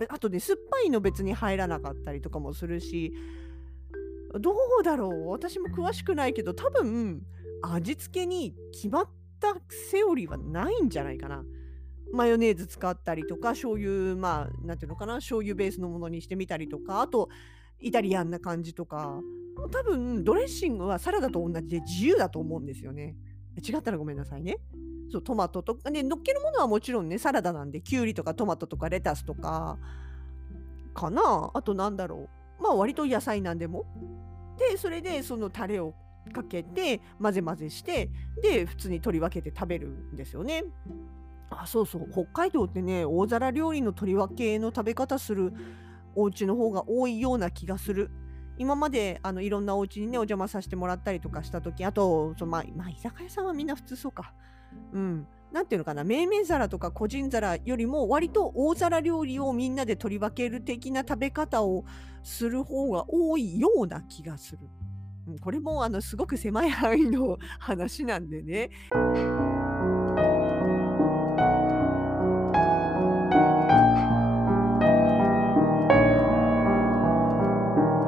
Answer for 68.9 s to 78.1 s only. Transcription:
<<
  \new Staff \with { instrumentName = "Grand piano" } { \time 12/8 \key b \major \tempo 4. = 53 b'4. dis''4. fis''4. gis''4 fis''8 | g''4. dis''4. cis''2. | }
  \new Staff \with { instrumentName = "Grand piano" } { \clef bass \time 12/8 \key b \major b,,8 fis,8 fis8 e8 fis8 dis8 b,,8 fis,8 fis8 e8 fis8 dis8 | ais,,8 ais,8 g8 e8 g8 dis8 ais,,8 ais,8 g8 e8 g8 dis8 | }
>>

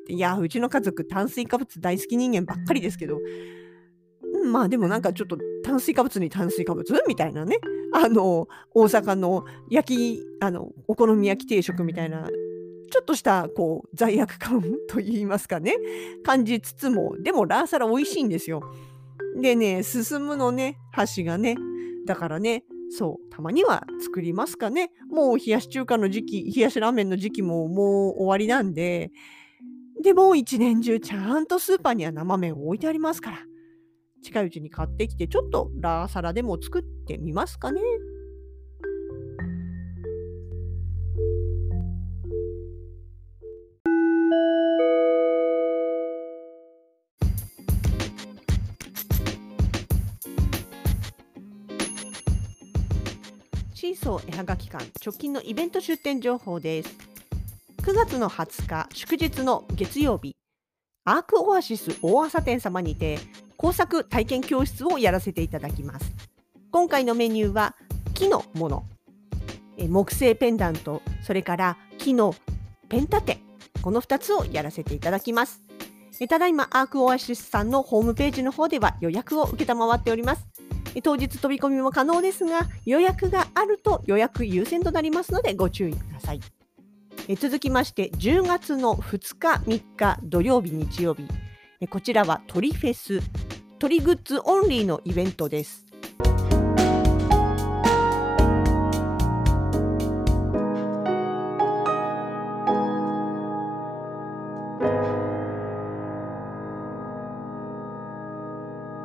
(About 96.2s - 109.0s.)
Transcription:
<<
  \new Staff \with { instrumentName = "Grand piano" } { \time 4/4 \key gis \minor \tempo 4 = 112 r4 <fis' fis''>4 <gis' gis''>4 <ais' ais''>4 | dis''2 r2 | r4 <fis' fis''>4 <gis' gis''>8 <dis'' dis'''>4. | <gis' gis''>2.~ <gis' gis''>8 r8 |
<b gis' dis''>1~ | <b gis' dis''>1 | }
  \new Staff \with { instrumentName = "Grand piano" } { \time 4/4 \key gis \minor r8 <gis ais dis'>2.~ <gis ais dis'>8 | <gis ais dis'>4. r4 <gis ais dis'>8 r4 | <gis b dis'>8 r2. r8 | <gis b dis'>8 r2. r8 |
gis,,1~ | gis,,1 | }
  \new Staff \with { instrumentName = "Tonewheel organ" } { \clef bass \time 4/4 \key gis \minor <cis fis ais dis' fis'>1~ | <cis fis ais dis' fis'>1 | <b, dis gis dis' gis'>1~ | <b, dis gis dis' gis'>1 |
<b, dis gis dis' gis'>1~ | <b, dis gis dis' gis'>1 | }
  \new Staff \with { instrumentName = "Fingered electric bass" } { \clef bass \time 4/4 \key gis \minor fis,,4. fis,,8 fis,,2 | fis,,4. ais,,8 fis,,4. fis,,8 | r1 | r1 |
r1 | r1 | }
  \new DrumStaff \with { instrumentName = "Drums" } \drummode { \time 4/4 <hh bd>16 hh16 <hh bd>8 <hc hh sn>8 <hh bd>16 sn16 <hh bd>8 hh8 <hc hh sn>8 hh8 | <hh bd>8 <hh bd>8 hh8 <hh bd>8 <hh bd>8 hh8 hh8 <hh bd>8 | r4 r4 r4 r4 | r4 r4 r4 r4 |
r4 r4 r4 r4 | r4 r4 r4 r4 | }
>>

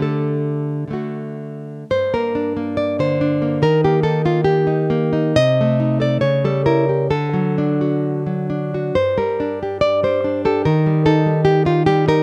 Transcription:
\new Staff \with { instrumentName = "Nylon-string guitar" } { \time 2/4 \key g \minor \tempo 4 = 69 << { <d a g' a'>4 <d a fis'>4 | c''16 bes'8. d''16 c''8. | bes'16 g'16 a'16 f'16 g'4 | ees''8. d''16 cis''16 a'16 ais'8 |
a'4. r8 | c''16 bes'8. d''16 c''8 a'16 | bes'8 a'8 g'16 f'16 g'16 bes'16 | } \\ { r2 | g,16 bes16 d'16 bes8 d16 d'16 bes16 | ees16 bes16 ees'16 bes8 ees'16 bes16 ees'16 | c16 a16 ees'16 a'16 cis16 g16 e'16 g'16 |
d16 fis16 d'16 fis'8 fis16 d'16 fis'16 | g,16 g16 d'16 g'8 g16 d'16 g'16 | ees16 g16 ees'16 g8 ees'16 g16 ees'16 | } >> }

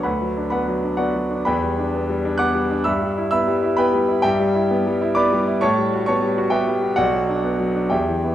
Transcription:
<<
  \new Staff \with { instrumentName = "Grand piano" } { \time 3/4 \key e \dorian \tempo 4 = 130 <b' fis'' b''>4 <b' fis'' b''>4 <fis' d'' fis''>4 | <b' g'' b''>2 <fis'' d''' fis'''>4 | <e'' b'' e'''>4 <e'' b'' e'''>4 <b' g'' b''>4 | \key b \minor <g' e'' g''>2 <d'' b'' d'''>4 |
<cis'' a'' cis'''>4 <cis'' a'' cis'''>4 <g' e'' g''>4 | <fis' d'' fis''>2 <g' e'' g''>4 | }
  \new Staff \with { instrumentName = "Grand piano" } { \time 3/4 \key e \dorian \tuplet 3/2 { d,8 fis8 d'8 b8 fis8 d'8 b8 fis8 d'8 } | \tuplet 3/2 { e,8 g8 d'8 b8 g8 d'8 b8 g8 d'8 } | \tuplet 3/2 { g,8 g8 e'8 b8 g8 e'8 b8 g8 e'8 } | \key b \minor \tuplet 3/2 { g,8 g8 e'8 b8 g8 e'8 b8 g8 e'8 } |
\tuplet 3/2 { a,8 g8 fis'8 b8 g8 fis'8 b8 g8 fis'8 } | \tuplet 3/2 { b,,8 fis8 d'8 b8 fis8 d'8 e,8 e8 <b e'>8 } | }
>>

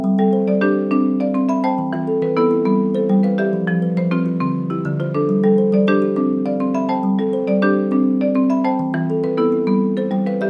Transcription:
<<
  \new Staff \with { instrumentName = "Kalimba" } { \time 12/8 \key g \mixolydian \tempo 4. = 137 <e'' g''>8 a'8 c''4 c''4. r8 f''4 b''8 g''8~ | g''8 f'8 a'4 a'8 e'4 r8 c''4 f''8 d''8~ | d''8 g'8 b'4 b'8 f'4 r8 g'4 c''8 a'8~ | a'8 a'8 c''4 c''8 g'4 r8 f''4 b''8 g''8~ |
g''8 a'8 c''4 c''4. r4. b''8 g''8~ | g''8 f'8 a'4 a'8 e'4 r8 c''4 f''8 d''8 | }
  \new Staff \with { instrumentName = "Kalimba" } { \clef bass \time 12/8 \key g \mixolydian g4 r8 g4 r8 c'4 r8 c'4 r8 | e4 r8 e4 r8 g4 r8 g4 r8 | f4 r8 f4 r8 d4 r8 d4 r8 | g4 r8 g4 r8 c'4 r8 c'4 r8 |
g4 r8 g4 r8 c'4 r8 c'4 r8 | e4 r8 e4 r8 g4 r8 g4 r8 | }
  \new Staff \with { instrumentName = "Marimba" } { \time 12/8 \key g \mixolydian << { r4. d''8 g'4. r8 d''4 e''8 a''8~ | a''4 r8 b'8 e'4. r8 a'4 b'8 e''8~ | e''4 r8 c''8 f'4. r8 e'4 f'4~ | f'8 r4 d''8 g'4. r8 d''4 e''8 a''8~ |
a''4 r8 d''8 g'4. r8 d''4 e''8 a''8~ | a''4 r8 b'8 e'4. r8 a'4 b'8 e''8 | } \\ { r8 g4 r8 d'4 d'8 r4 c'4 c''8~ | c''8 e4 r8 b4 b8 r4 g4 g'8~ | g'8 f4 r8 c'4 c'8 r4 d4 d'8~ | d'8 g4 r8 d'4 d'8 r4 c'4 c''8~ |
c''8 g4 r8 d'4 d'8 r4 c'4 c''8~ | c''8 e4 r8 b4 b8 r4 g4 g'8 | } >> }
>>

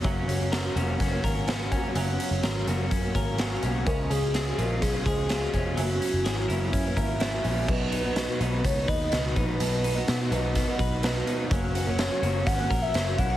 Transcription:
<<
  \new Staff \with { instrumentName = "Soft synth lead" } { \time 4/4 \key fis \major \tempo 4 = 126 r1 | r1 | ais'8 gis'4 ais'8 gis'2 | fis'2. r4 |
\key b \lydian b'2 cis''8 dis''4 b'8~ | b'4. r2 r8 | r4 cis''4 fis''8. e''8. fis''8 | }
  \new Staff \with { instrumentName = "Clean electric guitar" } { \time 4/4 \key fis \major fis8 cis'8 ais'8 fis'8 cis'8 ais'8 fis'8 cis'8 | fis8 cis'8 ais'8 fis'8 cis'8 ais'8 fis'8 cis'8 | cis8 cis'8 gis'8 eis'8 cis'8 gis'8 eis'8 cis'8 | fis8 cis'8 gis'16 ais'16 e'8 cis'8 ais'8 e'8 cis'8 |
\key b \lydian b,8 dis'8 b8 dis'8 b8 b'8 b8 dis'8 | b,8 dis'8 b8 dis'8 b8 b'8 b8 dis'8 | fis8 fis'8 cis'8 fis'8 cis'8 ais'8 cis'8 e'16 fis'16 | }
  \new Staff \with { instrumentName = "Twelve-string acoustic guitar" } { \clef bass \time 4/4 \key fis \major <fis, cis fis ais cis'>4. <cis fis ais cis'>8. <fis ais cis'>16 <cis fis ais cis'>8 <cis fis ais cis'>8 <cis fis ais cis'>8 | <fis, cis fis ais cis'>4. <cis fis ais cis'>8. <fis ais cis'>16 <cis fis ais cis'>8 <cis fis ais cis'>8 <cis fis ais cis'>8 | <cis eis gis cis'>4. <cis eis gis cis'>8. <eis gis cis'>16 <cis eis gis cis'>8 <cis eis gis cis'>8 <cis eis gis cis'>8 | <fis, cis e ais cis'>4. <cis e ais cis'>8. <e ais cis'>16 <cis e ais cis'>8 <cis e ais cis'>8 <cis e ais cis'>8 |
\key b \lydian <b, fis b dis'>8. <b, fis b dis'>8. <b, fis b dis'>8. <fis b dis'>8. <b, fis b dis'>4 | <b, fis b dis'>8. <b, fis b dis'>8. <b, fis b dis'>8. <fis b dis'>8. <b, fis b dis'>4 | <cis fis ais cis'>8. <fis, cis fis ais cis'>8. <cis fis ais cis'>8. <fis ais cis'>8. <cis fis ais cis'>4 | }
  \new Staff \with { instrumentName = "Picked electric bass" } { \clef bass \time 4/4 \key fis \major fis,,8 fis,,4 eis,,8 fis,,8 gis,,4 eis,,8 | fis,,8 r16 fis,,16 gis,,8 fis,,8 fis,8 gis,,4 b,,8 | cis,8 cis,4 ais,,8 b,,8 cis,4 eis,,8 | fis,,8 r16 fis,,16 gis,,8 fis,,8 fis,8 gis,,4 ais,,8 |
\key b \lydian b,,4~ b,,16 r16 b,,8 cis,8 dis,8 cis,8 ais,,8 | b,,4 b,8 b,,8. r16 b,,4 r8 | fis,,4~ fis,,16 r16 fis,,8 gis,,8 ais,,8 fis,,8 b,,8 | }
  \new DrumStaff \with { instrumentName = "Drums" } \drummode { \time 4/4 <hh bd>8 hh8 <hh sn>8 hh8 <hh bd sn>8 <hh bd>8 <hh sn>8 <hh bd>8 | hh8 hh8 <hh sn>8 hh8 <hh bd>8 <hh bd>8 <hh sn>8 hh8 | <hh bd>8 hh8 <hh sn>8 hh8 <hh bd sn>8 <hh bd>8 <hh sn>8 <hh bd>8 | hh8 hh8 <hh sn>8 hh8 <hh bd>8 <hh bd>8 <hh sn>8 hho8 |
<cymc bd>8 hh8 <hh sn>8 hh8 <hh bd>8 <hh bd>8 <hh sn>8 <hh bd>8 | hh8 hh8 <hh sn>8 hh8 <hh bd sn>8 <hh bd>8 <hh sn>8 hh8 | <hh bd>8 hh8 <hh sn>8 hh8 <hh bd sn>8 <hh bd>8 <hh sn>8 <hh bd>8 | }
>>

